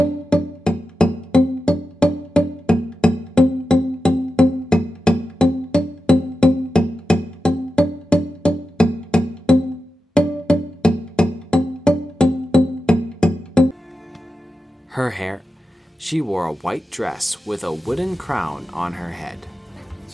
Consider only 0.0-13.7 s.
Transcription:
Already playing: D4
0.32 D4
0.66 A#3
1.01 A#3
1.34 C4
1.68 D4
2.02 D4
2.36 D4
2.69 A#3
3.04 A#3
3.37 C4
3.71 C4
4.05 C4
4.39 C4
4.72 A#3
5.07 A#3
5.41 C4
5.74 D4
6.09 C4
6.43 C4
6.76 A#3
7.10 A#3
7.45 C4
7.78 D4
8.12 D4
8.45 D4
8.80 A#3
9.14 A#3
9.49 C4
10.17 D4
10.50 D4
10.85 A#3
11.19 A#3
11.53 C4
11.87 D4
12.21 C4
12.54 C4
12.89 A#3
13.23 A#3
13.57 C4

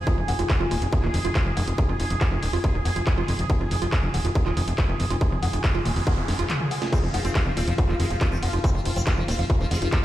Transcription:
Already playing: G#4
0.07 F4, kick, closed hi-hat
0.18 F1
0.28 F1 F#5, open hi-hat
0.39 F1 F4, closed hi-hat
0.50 kick, clap, closed hi-hat
0.60 F1 F4
0.71 D#1 F4, open hi-hat
0.82 F1, closed hi-hat
0.93 F#5, kick, closed hi-hat
1.03 D#1 F4, clap
1.14 F1, open hi-hat
1.25 F1 F4, closed hi-hat
1.35 F4, kick, clap, closed hi-hat
1.46 F1
1.57 F1 F#5, open hi-hat
1.68 F1 F4, closed hi-hat
1.78 kick, closed hi-hat
1.89 F1 F4
2.00 F1 F4, open hi-hat
2.10 F1, closed hi-hat
2.21 F#5, kick, clap, closed hi-hat
2.32 F1 F4
2.43 D#1, open hi-hat
2.53 F1 F4, open hi-hat
2.64 F4, kick, closed hi-hat
2.75 D#1
2.85 F1 F#5, open hi-hat
2.96 F1 F4, closed hi-hat
3.07 kick, clap, closed hi-hat
3.18 F1 F4
3.28 F1 F4, open hi-hat
3.39 F1, closed hi-hat
3.50 F#5, kick, closed hi-hat
3.60 F1 F4
3.71 F1, open hi-hat
3.82 F1 F4, closed hi-hat
3.93 F4, kick, clap, closed hi-hat
4.03 F1
4.14 D#1 F#5, open hi-hat
4.25 F1 F4, closed hi-hat
4.35 kick, closed hi-hat
4.46 D#1 F4, clap
4.57 F1 F4, open hi-hat
4.68 F1, closed hi-hat
4.78 F#5, kick, clap, closed hi-hat
4.89 F1 F4
5.00 F1, open hi-hat
5.10 F1 F4, closed hi-hat
5.21 F4, kick, closed hi-hat, noise sweep
5.32 F1
5.43 F1 F#5, open hi-hat
5.53 F1 F4, closed hi-hat
5.64 kick, clap, closed hi-hat
5.75 F1 F4
5.85 D#1 F4, open hi-hat
5.96 F1, open hi-hat
6.07 F#5, kick, closed hi-hat
6.18 F1 F4
6.28 F1, snare, open hi-hat
6.39 F1 F4, closed hi-hat
6.50 F4, clap, closed hi-hat, mid tom
6.60 mid tom
6.71 F#5, open hi-hat
6.82 F4, snare, closed hi-hat
6.93 C4 F4, kick, closed hi-hat, crash, ride
7.03 F1 F3
7.14 F1 F3 F#5, open hi-hat, ride
7.25 F1 C4 F4, closed hi-hat
7.35 F3, kick, clap, closed hi-hat
7.46 F1 F3 F5
7.57 D#1 C4 F4, open hi-hat, ride
7.68 F1 F3, closed hi-hat
7.78 F#5, kick, closed hi-hat, ride
7.89 D#1 F3 F4, clap
8.00 F1 G#3, open hi-hat, ride
8.10 F1 F3 F5, closed hi-hat
8.21 F3 F4, kick, clap, closed hi-hat, ride
8.32 F1 F3
8.43 F1 F3 F#5, open hi-hat, ride
8.53 F1 F3 F4, closed hi-hat
8.64 C4, kick, closed hi-hat, ride
8.75 F1 F3 F5
8.85 F1 F3 F4, open hi-hat, ride
8.96 F1 C4, closed hi-hat
9.07 F3 F#5, kick, clap, closed hi-hat, ride
9.18 F1 F3 F4
9.28 D#1 C4, open hi-hat, ride
9.39 F1 F3 F5, open hi-hat
9.50 F4, kick, closed hi-hat, ride
9.60 D#1 F3
9.71 F1 G#3 F#5, open hi-hat, ride
9.82 F1 F3 F4, closed hi-hat
9.93 F3, kick, clap, closed hi-hat, ride

